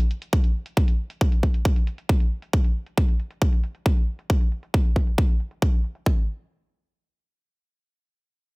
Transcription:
0.11 closed hi-hat medium
0.22 closed hi-hat soft
0.33 kick loud
0.33 closed hi-hat medium
0.44 closed hi-hat soft
0.66 closed hi-hat soft
0.77 kick loud
0.77 closed hi-hat medium
0.88 closed hi-hat medium
1.10 closed hi-hat medium
1.21 kick loud
1.21 closed hi-hat medium
1.32 closed hi-hat soft
1.43 kick medium
1.43 closed hi-hat soft
1.54 closed hi-hat soft
1.65 kick loud
1.65 closed hi-hat medium
1.76 closed hi-hat medium
1.87 closed hi-hat medium
1.98 closed hi-hat soft
2.09 kick loud
2.20 closed hi-hat soft
2.42 closed hi-hat soft
2.53 kick loud
2.64 closed hi-hat medium
2.86 closed hi-hat medium
2.98 kick loud
3.08 closed hi-hat soft
3.20 closed hi-hat soft
3.31 closed hi-hat medium
3.42 kick loud
3.53 closed hi-hat medium
3.64 closed hi-hat medium
3.75 closed hi-hat soft
3.86 kick loud
3.97 closed hi-hat soft
4.19 closed hi-hat soft
4.30 kick loud
4.41 closed hi-hat medium
4.52 closed hi-hat soft
4.63 closed hi-hat medium
4.74 kick loud
4.85 closed hi-hat medium
4.96 kick medium
5.07 closed hi-hat medium
5.18 kick loud
5.29 closed hi-hat medium
5.40 closed hi-hat medium
5.51 closed hi-hat medium
5.62 kick loud
5.73 closed hi-hat soft
5.84 closed hi-hat soft
5.95 closed hi-hat medium
6.06 kick medium

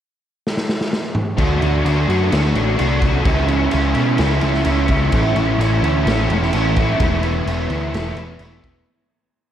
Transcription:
0.47 snare medium
0.57 snare medium
0.69 snare medium
0.81 snare medium
0.93 snare medium
1.15 mid tom medium
1.37 1.58 D2 medium
1.37 1.83 D3 medium
1.37 1.62 A3 medium
1.37 1.60 D4 medium
1.37 1.59 F#4 medium
1.37 kick loud
1.37 crash medium
1.60 1.82 D2 medium
1.60 1.83 A3 medium
1.60 1.85 D4 medium
1.60 1.85 F#4 medium
1.60 crash medium
1.84 2.05 D2 medium
1.84 2.29 D3 medium
1.84 2.10 A3 medium
1.84 2.09 D4 medium
1.84 2.07 F#4 medium
1.84 crash medium
2.08 2.29 F#2 medium
2.08 2.30 A3 medium
2.08 2.31 D4 medium
2.08 2.32 F#4 medium
2.08 crash medium
2.30 2.53 D2 medium
2.30 2.76 D3 medium
2.30 2.56 A3 medium
2.30 2.54 D4 medium
2.30 2.53 F#4 medium
2.30 snare loud
2.30 crash medium
2.54 2.76 A1 medium
2.54 2.77 A3 medium
2.54 2.77 D4 medium
2.54 2.79 F#4 medium
2.54 crash medium
2.77 3.21 C2 medium
2.77 3.23 D3 medium
2.77 3.02 A3 medium
2.77 3.02 D4 medium
2.77 3.00 F#4 medium
2.77 crash medium
3.01 3.24 A3 medium
3.01 3.25 D4 medium
3.01 3.24 F#4 medium
3.01 kick medium
3.01 crash medium
3.24 3.66 C#2 medium
3.24 3.69 C#3 medium
3.24 3.49 G#3 medium
3.24 3.48 C#4 medium
3.24 3.47 E4 medium
3.24 kick loud
3.24 crash medium
3.47 3.70 G#3 medium
3.47 3.71 C#4 medium
3.47 3.72 E4 medium
3.47 crash medium
3.70 3.94 C#2 medium
3.70 4.16 C#3 medium
3.70 3.95 G#3 medium
3.70 3.95 C#4 medium
3.70 3.93 E4 medium
3.70 crash medium
3.94 4.17 B2 medium
3.94 4.17 G#3 medium
3.94 4.18 C#4 medium
3.94 4.19 E4 medium
3.94 crash medium
4.17 4.40 C#2 loud
4.17 4.63 C#3 medium
4.17 4.43 G#3 medium
4.17 4.42 C#4 loud
4.17 4.41 E4 loud
4.17 snare loud
4.17 crash medium
4.41 4.63 C#2 medium
4.41 4.64 G#3 medium
4.41 4.65 C#4 medium
4.41 4.67 E4 medium
4.41 crash medium
4.54 snare soft
4.65 4.87 C#2 medium
4.65 5.11 C#3 medium
4.65 4.91 G#3 medium
4.65 4.89 C#4 medium
4.65 4.88 E4 medium
4.65 crash medium
4.88 5.10 C#2 medium
4.88 5.13 G#3 medium
4.88 5.12 C#4 medium
4.88 5.16 E4 medium
4.88 kick medium
4.88 crash medium
5.12 5.33 A1 medium
5.12 5.60 A2 medium
5.12 5.58 E3 medium
5.12 5.38 A3 medium
5.12 5.36 C#4 medium
5.12 5.35 E4 loud
5.12 kick loud
5.12 crash medium
5.35 5.56 A1 medium
5.35 5.60 A3 medium
5.35 5.60 C#4 medium
5.35 5.61 E4 medium
5.35 crash medium
5.58 5.79 A1 medium
5.58 6.05 E3 medium
5.58 5.84 A3 medium
5.58 5.82 C#4 medium
5.58 5.81 E4 medium
5.58 crash medium
5.81 6.03 D2 medium
5.81 6.06 A3 medium
5.81 6.06 C#4 medium
5.81 6.07 E4 medium
5.81 crash medium
6.04 6.27 A1 medium
6.04 6.52 A2 medium
6.04 6.52 E3 medium
6.04 6.32 A3 medium
6.04 6.30 C#4 loud
6.04 6.29 E4 loud
6.04 snare loud
6.04 crash medium
6.29 6.50 E1 medium
6.29 6.53 A3 medium
6.29 6.53 C#4 medium
6.29 6.55 E4 medium
6.29 crash medium
6.42 snare soft
6.53 6.94 A1 medium
6.53 6.99 E3 medium
6.53 6.77 A3 medium
6.53 6.75 C#4 medium
6.53 6.75 E4 medium
6.53 crash medium
6.75 7.00 A3 medium
6.75 6.99 C#4 medium
6.75 7.02 E4 medium
6.75 kick medium
6.75 crash medium
6.99 7.41 E1 medium
6.99 7.45 E3 medium
6.99 7.25 A3 medium
6.99 7.24 B3 medium
6.99 7.23 E4 medium
6.99 kick loud
6.99 crash medium
7.23 7.46 A3 medium
7.23 7.47 B3 medium
7.23 7.47 E4 medium
7.23 crash medium
7.46 7.67 E1 medium
7.46 7.92 E3 medium
7.46 7.71 A3 medium
7.46 7.70 B3 medium
7.46 7.69 E4 medium
7.46 crash medium
7.69 7.90 D2 medium
7.69 7.93 A3 medium
7.69 7.94 B3 medium
7.69 7.95 E4 medium
7.69 crash medium
7.93 8.13 E1 medium
7.93 8.39 E3 medium
7.93 8.18 A3 medium
7.93 8.17 B3 medium
7.93 8.16 E4 loud
7.93 snare loud
7.93 crash medium
8.15 8.36 E1 medium
8.15 8.41 B3 medium
8.15 8.42 E4 medium
8.15 crash medium
8.20 8.40 A3 medium
8.39 8.60 E1 medium
8.39 8.85 E3 medium
8.39 8.66 A3 medium
8.39 8.65 B3 medium
8.39 crash medium
8.43 8.63 E4 medium
8.64 8.87 A3 medium
8.64 8.87 B3 medium
8.64 8.86 E4 medium
8.64 kick medium
8.64 crash medium

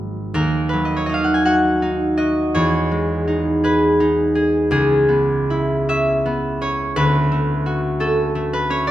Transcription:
0.00 0.35 G#1 medium
0.00 0.34 G#2 medium
0.00 0.72 F#3 medium
0.00 1.76 A#3 medium
0.00 1.08 D#4 medium
0.00 0.36 C5 medium
0.00 0.84 D#5 medium
0.34 2.57 D#2 medium
0.34 2.57 A#4 medium
0.69 0.96 B4 medium
0.73 2.58 F#3 soft
0.85 1.05 D#5 medium
0.96 1.12 C#5 medium
1.06 1.81 D#4 medium
1.06 1.20 D#5 medium
1.14 1.29 F5 medium
1.24 1.42 F#5 medium
1.34 1.53 G#5 medium
1.45 2.17 F#4 medium
1.45 2.57 F#5 medium
1.82 3.26 D#4 medium
2.18 2.58 F#4 medium
2.18 4.73 D#5 medium
2.55 4.74 E2 medium
2.55 4.38 C#5 medium
2.91 6.81 G#3 soft
3.27 3.99 D#4 medium
3.64 4.34 G#4 medium
3.64 6.95 B4 medium
4.00 4.74 D#4 medium
4.35 4.70 G#4 medium
4.71 6.97 C#2 medium
4.71 6.97 G#4 medium
5.08 6.24 B3 soft
5.50 6.98 E4 soft
5.89 6.60 C#4 medium
5.89 6.97 E5 medium
6.26 6.97 B3 medium
6.61 7.99 C#4 soft
6.61 8.69 C#5 medium
6.96 8.90 D2 medium
6.96 8.52 B4 medium
7.32 8.34 A3 soft
7.66 8.90 F#4 soft
8.00 8.69 C#4 medium
8.00 8.90 A4 medium
8.35 8.90 A3 medium
8.53 8.81 B4 medium
8.70 8.90 C#4 medium
8.70 8.90 C#5 medium

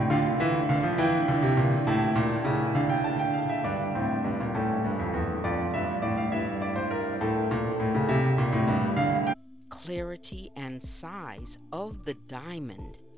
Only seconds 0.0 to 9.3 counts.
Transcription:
0.10 0.28 D3 medium
0.10 0.96 F4 medium
0.10 0.28 F5 medium
0.40 0.58 E3 medium
0.40 0.58 E5 medium
0.69 0.83 D3 medium
0.69 0.87 F5 medium
0.83 0.97 F3 medium
0.98 1.16 E3 medium
0.98 1.83 E4 medium
0.98 1.84 G5 medium
1.28 1.42 D3 medium
1.42 1.56 C3 medium
1.57 1.75 A#2 medium
1.87 2.05 A2 medium
1.87 3.61 E4 medium
1.87 2.73 A5 medium
2.16 2.34 A#2 medium
2.44 2.63 C#3 medium
2.75 3.62 D3 medium
2.75 2.89 F5 medium
2.89 3.04 G5 medium
3.04 3.19 A5 medium
3.19 3.34 G5 medium
3.34 3.49 F5 medium
3.49 3.64 E5 medium
3.64 3.83 G2 medium
3.64 3.83 D4 medium
3.64 4.51 D5 medium
3.95 4.13 A2 medium
3.95 4.13 C4 medium
4.24 4.39 G2 medium
4.24 4.43 D4 medium
4.40 4.54 A#2 medium
4.55 4.73 A2 medium
4.55 5.42 C#4 soft
4.55 5.42 A4 medium
4.84 4.99 G2 medium
4.99 5.14 F2 medium
5.13 5.32 E2 medium
5.44 5.62 F2 medium
5.44 6.30 F4 medium
5.44 5.62 D5 medium
5.74 5.92 G2 medium
5.74 5.92 E5 medium
6.02 6.21 A2 medium
6.02 6.17 D5 medium
6.17 6.32 F5 medium
6.32 7.18 G2 medium
6.32 7.18 E4 medium
6.32 6.50 E5 medium
6.62 6.76 D5 medium
6.76 6.91 C5 medium
6.91 7.09 A#4 medium
7.21 7.39 A2 medium
7.21 8.07 A4 medium
7.51 7.69 A#2 medium
7.80 7.94 A2 medium
7.94 8.09 C#3 medium
8.09 8.27 C3 medium
8.09 8.94 E5 medium
8.38 8.53 A#2 medium
8.52 8.67 A2 medium
8.67 8.86 G2 medium
8.96 9.35 D3 medium
8.96 9.15 F5 medium
9.27 9.35 G5 medium

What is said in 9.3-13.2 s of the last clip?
clarity, and size of the diamond